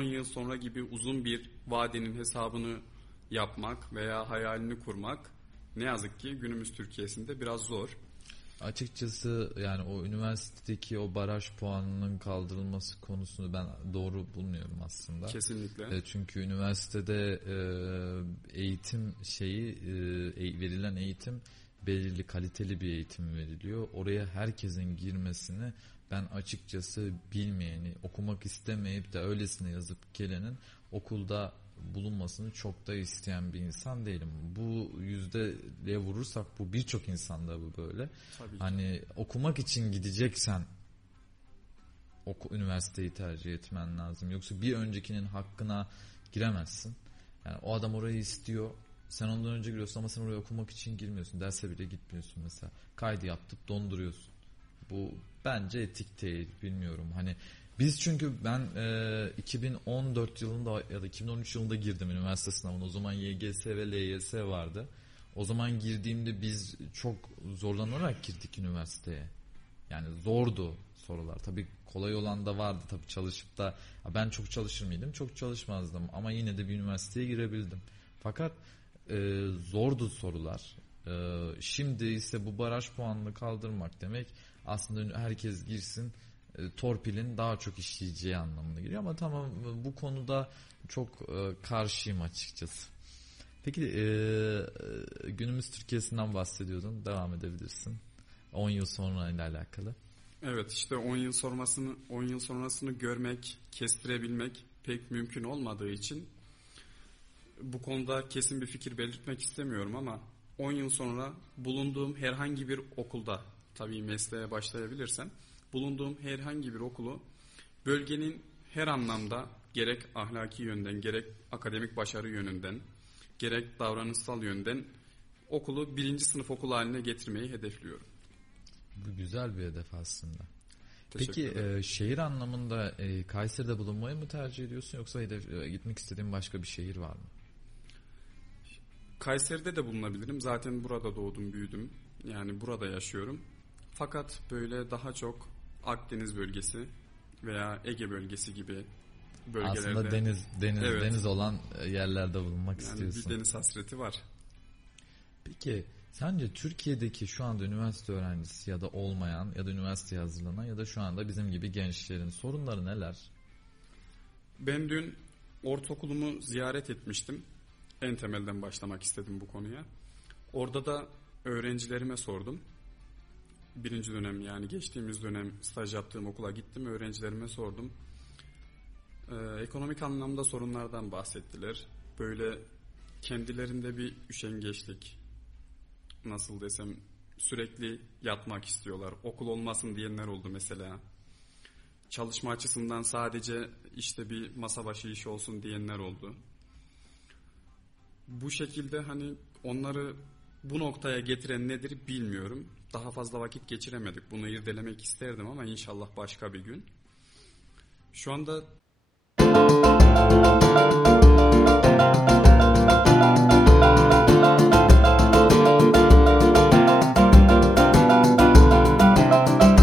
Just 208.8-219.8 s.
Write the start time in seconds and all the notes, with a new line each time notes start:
209.38 D3 A3 C4 D4 F4 A4 C5 F5, pandeiro, surdo
209.54 D3 A4 C5 F5, pandeiro
209.69 muted cavaquinho stroke, pandeiro
209.83 A3 C4 F4 A4 C5 F5, pandeiro, surdo
210.00 A2 D4 A4 C5 F5, pandeiro, surdo
210.15 A4 C5 F5, pandeiro
210.30 A3 C4 F4, pandeiro, surdo
210.43 A4 C5 F5, pandeiro, surdo
210.60 D3 G3 A#3 F4 G4 A#4 D5 F5, pandeiro, surdo
210.76 A#4 D5 F5, pandeiro
210.90 muted cavaquinho stroke, pandeiro
211.05 G3 A#3 F4 A#4 D5 F5, pandeiro, surdo
211.22 D3, pandeiro, surdo
211.37 A#4 D5 F5, pandeiro
211.51 G3 A#3 F4, pandeiro
211.66 A#4 D5 F5, pandeiro, surdo
211.83 C3 G3 A#3 F4 A#4 C5 F5, pandeiro, surdo
211.99 C3 A#4 C5 F5, pandeiro
212.13 muted cavaquinho stroke, pandeiro
212.27 G3 A#3 F4 A#4 C5 F5, pandeiro, surdo
212.44 G2 A#2 F4 A#4 C5 F5, pandeiro, surdo
212.60 A#4 C5 F5, pandeiro
212.74 G3 A#3 F4, pandeiro
212.88 A#4 C5 F5, pandeiro, surdo
213.05 B2 G3 D4 F4 G4 B4 F5, pandeiro, surdo
213.21 G4 B4 F5, pandeiro
213.35 muted cavaquinho stroke, pandeiro
213.49 G3 D4 F4 G4 B4 F5, pandeiro, surdo
213.66 B2 D3, pandeiro, surdo
213.82 G4 B4 F5, pandeiro
213.96 G3 D4 F4, pandeiro
214.10 G4 B4 F5, pandeiro, surdo
214.27 D3 A3 C4 D4 F4 A4 C5 F5, pandeiro, shaker, surdo
214.43 A4 C5 F5, pandeiro, shaker
214.57 A3 C4 F4, muted cavaquinho stroke, pandeiro, shaker
214.71 A2 A4 C5 F5, pandeiro, shaker, surdo
214.88 A2 D4 A4 C5 F5, pandeiro, shaker, surdo
215.04 A4 C5 F5, pandeiro, shaker
215.18 A3 C4 F4, pandeiro, surdo
215.33 D3 A4 C5 F5, pandeiro, shaker, surdo
215.49 D3 G3 A#3 F4 G4 A#4 D5 F5, pandeiro, shaker, surdo
215.65 A#4 D5 F5, pandeiro, shaker
215.79 G3 A#3 F4, muted cavaquinho stroke, pandeiro, shaker
215.94 D3 G3 A#3 F4 A#4 D5 F5, pandeiro, shaker, surdo
216.10 D3, pandeiro, shaker, surdo
216.26 A#4 D5 F5, pandeiro, shaker
216.40 G3 A#3 F4, pandeiro, shaker
216.55 D3 A#4 D5 F5, pandeiro, shaker, surdo
216.72 C3 G3 A#3 F4 A#4 C5 F5, pandeiro, shaker, surdo
216.87 A#4 C5 F5, pandeiro, shaker
217.01 muted cavaquinho stroke, pandeiro, shaker
217.16 G3 A#3 F4 A#4 C5 F5, pandeiro, shaker, surdo
217.32 G2 G3 F4 A#4 C5 F5, pandeiro, shaker, surdo
217.48 G3 A#3 F4 A#4 C5 F5, pandeiro, shaker
217.62 pandeiro
217.77 C3 G3 D4 F4 A#4 C5 F5, pandeiro, shaker, surdo
217.94 B2 D4 G4 B4 F5, pandeiro, shaker, surdo
218.09 G4 B4 F5, pandeiro, shaker
218.24 muted cavaquinho stroke, pandeiro, shaker
218.38 B2 G3 D4 F4 G4 B4 F5, pandeiro, shaker, surdo
218.55 B2 D3, pandeiro, shaker, surdo
218.71 G3 D4 F4 G4 B4 F5, pandeiro, shaker
218.85 pandeiro, shaker
218.99 G3 G4 B4 F5, pandeiro, shaker, surdo
219.15 C3 G3 D4 E4 G4 C5 E5, pandeiro, shaker, surdo
219.31 G4 C5 E5, pandeiro, shaker
219.45 G3 D4 E4, muted cavaquinho stroke, pandeiro, shaker
219.60 G3 G4 C5 E5, pandeiro, shaker, surdo
219.76 G3 D4 G4 C5 E5, pandeiro, shaker, surdo